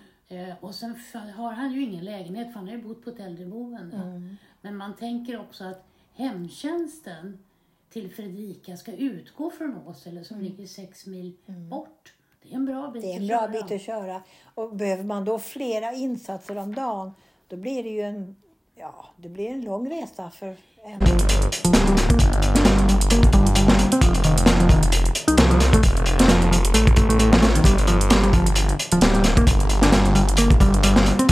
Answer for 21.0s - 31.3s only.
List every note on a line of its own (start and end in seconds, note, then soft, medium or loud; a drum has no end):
21.00 21.47 G1 medium
21.06 21.18 F3 medium
21.06 kick medium
21.06 closed hi-hat medium
21.19 closed hi-hat medium
21.29 closed hi-hat medium
21.42 closed hi-hat soft
21.52 closed hi-hat medium
21.64 21.72 D1 soft
21.64 21.72 F3 loud
21.64 closed hi-hat medium
21.73 22.15 D1 medium
21.73 21.86 G3 medium
21.73 snare loud
21.73 closed hi-hat medium
21.87 21.97 G3 medium
21.87 closed hi-hat soft
21.97 snare soft
21.97 closed hi-hat medium
22.10 22.17 A#3 loud
22.10 kick medium
22.10 closed hi-hat medium
22.19 23.28 G1 medium
22.19 kick loud
22.19 closed hi-hat medium
22.33 closed hi-hat soft
22.42 closed hi-hat medium
22.55 22.63 D4 medium
22.55 snare soft
22.55 closed hi-hat medium
22.65 22.87 G3 medium
22.65 snare loud
22.65 closed hi-hat medium
22.65 closed hi-hat soft
22.79 closed hi-hat soft
22.89 22.94 G3 medium
22.89 closed hi-hat medium
23.01 closed hi-hat medium
23.10 23.23 A#3 medium
23.10 closed hi-hat medium
23.23 kick medium
23.23 closed hi-hat soft
23.33 23.85 G1 loud
23.33 23.46 G3 loud
23.33 kick medium
23.33 closed hi-hat medium
23.47 closed hi-hat medium
23.55 23.91 G3 medium
23.55 closed hi-hat medium
23.68 snare loud
23.68 closed hi-hat soft
23.79 closed hi-hat medium
23.92 23.99 C4 loud
23.92 closed hi-hat medium
24.01 25.10 F1 medium
24.01 24.11 F3 medium
24.01 kick loud
24.01 closed hi-hat medium
24.14 closed hi-hat soft
24.24 24.34 D#3 medium
24.24 closed hi-hat medium
24.38 closed hi-hat medium
24.46 24.59 F3 medium
24.46 snare loud
24.46 closed hi-hat medium
24.60 24.69 F3 loud
24.60 closed hi-hat soft
24.69 24.82 D#3 loud
24.69 kick medium
24.69 closed hi-hat medium
24.83 closed hi-hat medium
24.92 closed hi-hat medium
24.92 closed hi-hat soft
25.05 closed hi-hat soft
25.15 closed hi-hat medium
25.28 25.36 C2 soft
25.28 25.35 D#4 loud
25.28 closed hi-hat medium
25.37 25.78 C2 medium
25.37 25.49 F3 medium
25.37 snare loud
25.37 closed hi-hat medium
25.50 25.60 F3 loud
25.50 closed hi-hat soft
25.60 snare soft
25.60 closed hi-hat medium
25.73 25.81 A3 loud
25.73 kick medium
25.73 closed hi-hat medium
25.83 26.73 F1 medium
25.83 kick loud
25.83 closed hi-hat medium
25.83 closed hi-hat soft
25.97 closed hi-hat soft
26.06 closed hi-hat medium
26.19 26.26 C4 medium
26.19 snare medium
26.19 closed hi-hat medium
26.28 26.51 F3 medium
26.28 snare loud
26.28 closed hi-hat medium
26.28 closed hi-hat soft
26.42 closed hi-hat soft
26.51 26.57 F3 medium
26.51 closed hi-hat medium
26.65 closed hi-hat medium
26.74 27.60 A1 medium
26.74 26.87 A3 medium
26.74 closed hi-hat soft
26.74 closed hi-hat medium
26.87 kick medium
26.87 closed hi-hat soft
26.96 27.08 A3 medium
26.96 kick loud
26.96 closed hi-hat medium
27.09 27.19 A3 medium
27.09 closed hi-hat medium
27.19 27.29 A3 loud
27.19 closed hi-hat medium
27.19 closed hi-hat soft
27.32 27.39 F3 medium
27.32 snare loud
27.32 closed hi-hat soft
27.42 27.48 A3 medium
27.42 snare loud
27.42 closed hi-hat medium
27.55 27.64 D#3 medium
27.55 closed hi-hat medium
27.64 28.73 G1 medium
27.64 27.74 G3 medium
27.64 kick loud
27.64 closed hi-hat soft
27.64 closed hi-hat medium
27.78 closed hi-hat soft
27.87 27.97 F3 medium
27.87 closed hi-hat medium
28.01 closed hi-hat medium
28.10 28.22 G3 medium
28.10 snare loud
28.10 closed hi-hat medium
28.10 closed hi-hat soft
28.24 28.33 G3 medium
28.24 closed hi-hat soft
28.33 28.46 F3 loud
28.33 kick medium
28.33 closed hi-hat medium
28.46 closed hi-hat medium
28.55 closed hi-hat medium
28.55 closed hi-hat soft
28.69 closed hi-hat soft
28.79 closed hi-hat medium
28.92 29.00 D1 soft
28.92 28.99 F3 loud
28.92 closed hi-hat medium
29.01 29.42 D1 medium
29.01 29.14 G3 medium
29.01 snare loud
29.01 closed hi-hat soft
29.01 closed hi-hat medium
29.15 29.24 G3 medium
29.15 closed hi-hat soft
29.24 snare soft
29.24 closed hi-hat medium
29.37 29.44 A#3 loud
29.37 kick loud
29.37 closed hi-hat medium
29.47 30.55 G1 medium
29.47 kick loud
29.47 closed hi-hat soft
29.47 closed hi-hat medium
29.60 closed hi-hat soft
29.69 closed hi-hat medium
29.82 29.90 D4 medium
29.82 snare soft
29.82 closed hi-hat medium
29.92 30.14 G3 medium
29.92 snare loud
29.92 closed hi-hat soft
29.92 closed hi-hat medium
30.05 closed hi-hat soft
30.15 30.21 G3 medium
30.15 closed hi-hat medium
30.29 closed hi-hat medium
30.37 30.51 A#3 medium
30.37 closed hi-hat medium
30.38 closed hi-hat soft
30.50 kick loud
30.50 closed hi-hat soft
30.60 31.12 G1 loud
30.60 30.73 G3 loud
30.60 kick medium
30.60 closed hi-hat medium
30.74 closed hi-hat medium
30.83 31.18 G3 medium
30.83 closed hi-hat medium
30.83 closed hi-hat soft
30.96 snare loud
30.96 closed hi-hat soft
31.06 closed hi-hat medium
31.19 31.26 C4 loud
31.19 closed hi-hat medium